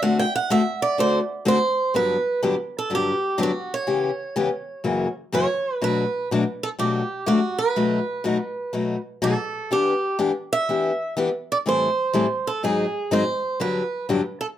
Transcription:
steel-string acoustic guitar
0.02 D3 A3 C4 F#4 A4 F#5
0.19 G5
0.36 F#5
0.50 D3 A3 C4 F#4 A4 E5
0.82 D5
0.98 D3 A3 C4 F#4 A4 C5
1.45 D3 A3 C4 F#4 A4 C5
1.94 G2 D3 F#3 B3 D4 G4 B4
2.43 G2 D3 F#3 B3 D4 G4
2.78 A4
2.90 G2 D3 F#3 B3 D4 G4
2.95 G4
3.38 G2 D3 F#3 B3 D4 G4
3.43 F#4
3.74 C#5
3.87 C#3 E3 B3 C#4 G4
4.36 C#3 E3 B3 C#4 G4
4.84 F#2 C#3 E3 A#3 C#4 F#4
5.32 F#2 C#3 E3 A#3 C#4 F#4 C#5
5.81 B2 F#3 A3 D4 F#4 B4
6.31 B2 F#3 A3 D4 F#4
6.63 A4
6.79 B2 F#3 A3 D4 F#4 G4
7.26 B2 F#3 A3 D4 F#4
7.59 B4
7.76 B2 F#3 A3 D#4 F#4
8.24 B2 F#3 A3 D#4 F#4
8.73 B2 F#3 A3 D#4 F#4
9.22 B2 F#3 A3 D#4 F#4 A4
9.71 E3 B3 D4 G4
10.19 E3 B3 D4 G4
10.53 E5
10.69 E3 B3 D4 G4
11.17 E3 B3 D4 G4
11.52 D5
11.66 A2 E3 G3 C4 E4 A4 C5
12.13 A2 E3 G3 C4 E4 A4
12.47 A4
12.63 G#2 D#3 F#3 C4 D#4 G#4
13.11 G#2 D#3 F#3 C4 D#4 G#4 C5
13.60 G2 D3 F#3 B3 D4 G4 B4
14.09 G2 D3 F#3 B3 D4 G4
14.41 A4

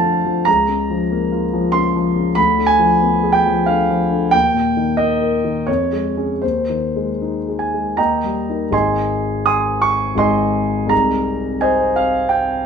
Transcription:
grand piano
Already playing: F2 D3 F3 A3 F4 F5 G5 A5
0.03 D3
0.25 F3
0.45 C#2 A#5
0.68 C#3
0.90 F3
1.11 A#3
1.32 F4
1.53 F3
1.72 C#3 C6
1.96 F3
2.16 C#3
2.35 D2 B5
2.58 D3
2.66 G#5
2.79 F3
3.02 B3
3.23 G#4
3.33 G5
3.46 F3
3.66 D3 F5
3.90 F3
4.11 D3
4.31 D#2 G5
4.54 A#2
4.77 D#3
4.97 A#3 D#5
5.21 A#4
5.44 D#3
5.67 F2 C#5
5.93 G#3
6.17 C#4 G#4
6.42 D#2 C5
6.69 D#3
6.96 G#3
7.22 D#4
7.48 G#4
7.59 G#5
7.74 G#3
7.97 D#2 D#5 G5 A#5
8.24 G3
8.49 D#4 A#4
8.70 G#1 G#3 D#4 G#4 D#5 G#5 C6
9.46 G#5 C6 D#6
9.82 C#6
10.15 G#1 G#3 D#4 G#4 C6
10.19 D#5 G#5
10.87 C2 G#3 D#4 G#4 A#5
11.61 C5 D#5 G#5
11.96 F5
12.29 G5

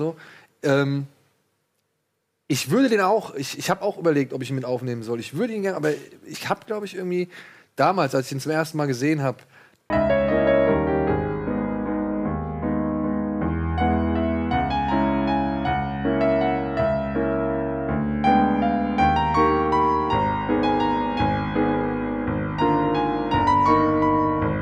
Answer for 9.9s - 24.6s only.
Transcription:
grand piano
9.93 C#2 E5
10.10 C#5
10.28 A#3 C#4 E4 D#5
10.47 C#5
10.67 D#2 G3 C#4 D#4 A#4
10.87 G4
11.07 G#1 G#4
11.46 G#3 B3 D#4
11.86 G#3 B3 D#4
12.25 D#2
12.62 G#3 B3 D#4
13.04 G#3 B3 D#4
13.41 E2
13.78 G#3 B3 E4 F#5
14.15 E5
14.51 C#2 F#5
14.70 G#5
14.88 G#3 C#4 E4 A#5
15.27 G#5
15.65 C#2 F#5
16.05 A#3 C#4 E4
16.21 E5
16.41 F#5
16.77 C#2 E5
17.15 A#3 C#4 E4
17.88 D2
18.24 G#3 B3 D4 G5
18.62 F5
18.98 D#2 G5
19.16 A#5
19.34 D#3 A#3 G4 C#6
19.72 B5
20.10 G#1 A#5
20.49 D#3 B3 G#4
20.63 G#5
20.80 A#5
21.17 G#1 G#5
21.55 D#3 B3 G#4
22.27 G#1
22.58 D3 A#3 F4 A#5
22.95 G#5
23.31 G1 A#5
23.47 B5
23.66 D#3 A#3 D#4 C#6
24.02 B5
24.42 G#1

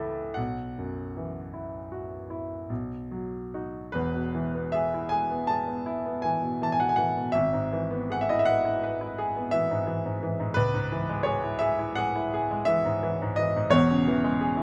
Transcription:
grand piano
Already playing: C#2 E3 E4 A4 E5
0.34 B1 F#5
0.78 F#2
1.17 E3
1.53 E4
1.92 F#4
2.30 E4
2.70 B1
3.11 F#3
3.54 D#4 F#4
3.92 E1 E2 B4
4.15 B2
4.35 E3
4.54 B3
4.72 G#4 E5
4.94 E4
5.09 G#4 G#5
5.31 B3
5.47 G#4 A5
5.68 B3
5.86 E4
6.06 B3
6.22 E3 G#5
6.42 B2
6.62 E3 A5
6.72 G#5
6.80 B2 F#5
6.89 G#5
6.96 E3 F#5
7.17 B2
7.32 G#1 E5
7.53 G#2
7.73 E3
7.91 B3
8.10 G#4 F#5
8.21 E5
8.29 E4 D#5
8.39 E5
8.45 B4 F#5
8.65 E4
8.83 B4
9.01 E4
9.18 G#4
9.36 B3
9.51 E3 E5
9.71 G#2
9.87 E3
10.05 G#2
10.23 E3
10.40 G#2
10.54 C#2 B4
10.74 G#2
10.92 E3
11.09 G#3
11.23 G#4 C#5
11.43 E4
11.59 G#4 E5
11.79 E4
11.95 G#4 F#5
12.15 E4
12.34 G#4
12.51 G#3
12.65 E3 E5
12.85 G#2
13.03 E3
13.22 G#2
13.36 E3 D#5
13.56 G#2
13.70 E1 E2 C#5
13.91 C#3
14.08 E3
14.24 G#3
14.41 G#4
14.57 E4

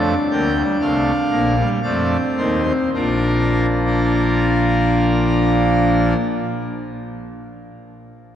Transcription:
pipe organ
Already playing: F2 F3 A3 D4 D5
0.31 D2 D3 A#3 G5
0.56 G3
0.80 C2 C3 A3 F5
1.30 A#1 A#2 A#3
1.56 G3
1.83 F2 F3 A3 C4 D5
2.37 D#2 D#3 A#3 C5
2.66 C4
2.94 A#1 A#2 F3 A#3 D4 F4 A#4

